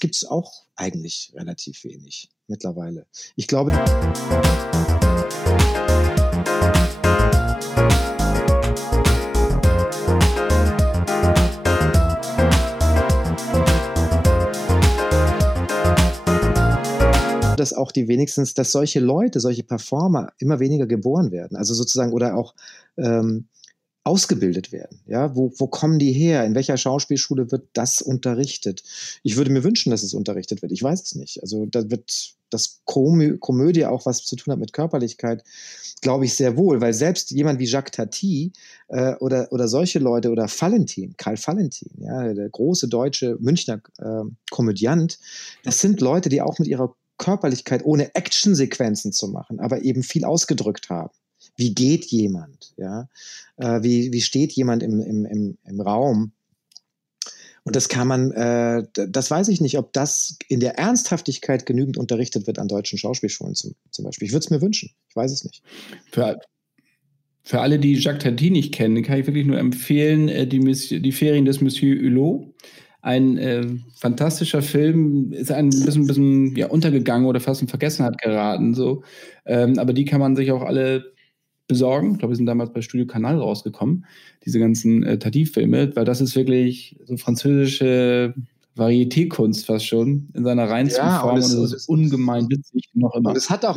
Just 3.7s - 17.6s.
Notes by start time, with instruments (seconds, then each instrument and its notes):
Already playing: analog synth pad C3 A#3 E4
3.73 grand piano A#3 E4 G4 C5, shaker
3.86 analog synth lead C5, kick, closed hi-hat, tambourine, shaker
4.02 analog synth bass E2, shaker
4.15 open hi-hat, tambourine, shaker
4.31 analog synth bass E2, analog synth lead C5, shaker
4.44 analog synth bass E3, grand piano A#3 E4 G4 C5, kick, snare, clap, closed hi-hat, tambourine, shaker
4.60 shaker
4.73 analog synth bass E2, open hi-hat, tambourine, shaker
4.88 analog synth bass E2, shaker
5.02 analog synth bass F2, analog synth pad D#3 G#3 F4, grand piano G#3 D#4 F4 C5, analog synth lead C5, kick, closed hi-hat, tambourine, shaker
5.17 shaker
5.31 open hi-hat, tambourine, shaker
5.46 analog synth bass F2, analog synth lead A#4, shaker
5.59 analog synth lead G#4, kick, snare, clap, closed hi-hat, tambourine, shaker
5.75 grand piano G#3 D#4 F4 C5, shaker
5.88 analog synth bass D#2, analog synth lead C5, open hi-hat, tambourine, shaker
6.04 shaker
6.17 analog synth lead D#5, kick, closed hi-hat, tambourine, shaker
6.32 analog synth bass F2, shaker
6.46 grand piano G#3 D#4 F4 C5, open hi-hat, tambourine, shaker
6.61 analog synth bass F2, analog synth lead D#5, shaker
6.75 analog synth bass F3, kick, snare, clap, closed hi-hat, tambourine, shaker
6.90 shaker
7.04 analog synth bass F2, grand piano G#3 D#4 F4 C5, open hi-hat, shaker
7.19 analog synth bass A1, shaker
7.33 analog synth bass A#1, analog synth pad C#3 A#3 G#4, analog synth lead F5, kick, closed hi-hat, tambourine, shaker
7.48 shaker
7.61 open hi-hat, tambourine, shaker
7.77 analog synth bass A#1, grand piano G#3 C#4 F4 A#4, analog synth lead C#5, shaker
7.90 analog synth lead F5, kick, snare, clap, closed hi-hat, tambourine, shaker
8.06 shaker
8.19 analog synth bass G#1, analog synth lead F5, open hi-hat, tambourine, shaker
8.34 grand piano G#3 C#4 F4 A#4, shaker
8.48 analog synth lead C#5, kick, closed hi-hat, shaker
8.63 analog synth bass A#1, clap, shaker
8.77 open hi-hat, tambourine, shaker
8.92 analog synth bass A#1, analog synth lead A#4, shaker
9.05 analog synth bass A#2, grand piano G#3 C#4 F4 A#4, kick, snare, clap, closed hi-hat, tambourine, shaker
9.21 shaker
9.35 analog synth bass A#1, analog synth lead G#4, open hi-hat, tambourine, shaker
9.50 analog synth bass E1, shaker
9.63 analog synth bass F2, analog synth pad D#3 G#3 F4, grand piano G#3 D#4 F4 C5, analog synth lead C5, kick, closed hi-hat, tambourine, shaker
9.79 shaker
9.92 open hi-hat, tambourine, shaker
10.08 analog synth bass F2, analog synth lead A#4, shaker
10.21 analog synth lead G#4, kick, snare, clap, closed hi-hat, tambourine, shaker
10.36 grand piano G#3 D#4 F4 C5, shaker
10.50 analog synth bass D#2, analog synth lead C5, open hi-hat, tambourine, shaker
10.65 shaker
10.79 analog synth lead D#5, kick, closed hi-hat, tambourine, shaker
10.94 analog synth bass F2, shaker
11.07 grand piano G#3 D#4 F4 G4, open hi-hat, tambourine, shaker
11.23 analog synth bass F2, analog synth lead D#5, shaker
11.36 analog synth bass F3, kick, snare, clap, closed hi-hat, tambourine, shaker
11.52 shaker
11.65 analog synth bass F2, grand piano G#3 D#4 F4 C5, open hi-hat, shaker
11.81 analog synth bass D#2, shaker
11.94 analog synth bass E2, analog synth pad C3 A#3 E4, analog synth lead E5, kick, closed hi-hat, tambourine, shaker
12.09 shaker
12.23 open hi-hat, tambourine, shaker
12.38 analog synth bass E2, grand piano A#3 E4 G4 C5, analog synth lead C5, shaker
12.52 analog synth lead E5, kick, snare, clap, closed hi-hat, tambourine, shaker
12.67 shaker
12.81 analog synth bass D#2, analog synth lead E5, open hi-hat, tambourine, shaker
12.96 grand piano A#3 E4 G4 C5, shaker
13.09 analog synth lead C5, kick, closed hi-hat, tambourine, shaker
13.25 analog synth bass E2, shaker
13.38 open hi-hat, tambourine, shaker
13.54 analog synth bass E2, analog synth lead C5, shaker
13.67 analog synth bass E3, grand piano A#3 E4 G4 C5, kick, snare, clap, closed hi-hat, tambourine, shaker
13.83 shaker
13.96 analog synth bass E2, open hi-hat, tambourine, shaker
14.11 analog synth bass E2, shaker
14.25 analog synth bass F2, analog synth pad D#3 G#3 F4, grand piano G#3 D#4 F4 C5, analog synth lead C5, kick, closed hi-hat, tambourine, shaker
14.40 shaker
14.54 open hi-hat, tambourine, shaker
14.69 analog synth bass F2, analog synth lead A#4, shaker
14.82 analog synth lead G#4, kick, snare, clap, closed hi-hat, tambourine, shaker
14.98 grand piano G#3 D#4 F4 C5, shaker
15.11 analog synth bass D#2, analog synth lead C5, open hi-hat, tambourine, shaker
15.27 shaker
15.40 analog synth lead D#5, kick, closed hi-hat, tambourine, shaker
15.55 analog synth bass F2, shaker
15.69 grand piano G#3 D#4 F4 C5, open hi-hat, tambourine, shaker
15.84 analog synth bass F2, analog synth lead D#5, shaker
15.98 analog synth bass F3, kick, snare, clap, closed hi-hat, tambourine, shaker
16.13 shaker
16.27 analog synth bass F2, grand piano G#3 D#4 F4 D#5, open hi-hat, shaker
16.42 analog synth bass A1, shaker
16.56 analog synth bass A#1, analog synth pad C#3 A#3 G#4, analog synth lead F5, closed hi-hat, tambourine, shaker
16.71 shaker
16.84 open hi-hat, tambourine, shaker
17.00 analog synth bass A#1, grand piano G#3 C#4 F4 A#4, analog synth lead C#5, shaker
17.13 analog synth lead F5, snare, clap, closed hi-hat, tambourine, shaker
17.29 shaker
17.42 analog synth bass G#1, analog synth lead F5, open hi-hat, tambourine, shaker